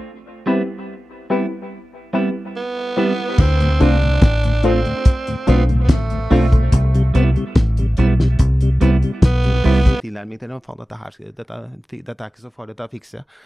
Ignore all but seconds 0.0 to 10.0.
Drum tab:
CC |----------------|x---------------|----------------|
HH |----------------|-xxxxxxxxxxxxxox|xxxxxxx-xxxxxxox|
SD |----------------|----o-------o---|----o--o----o---|
BD |----------------|o---o---o---o--o|o---o---o---o--o|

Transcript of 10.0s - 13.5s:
tilnærming til det. Dette, dette, dette, er ikke så farlig, dette fikser jeg.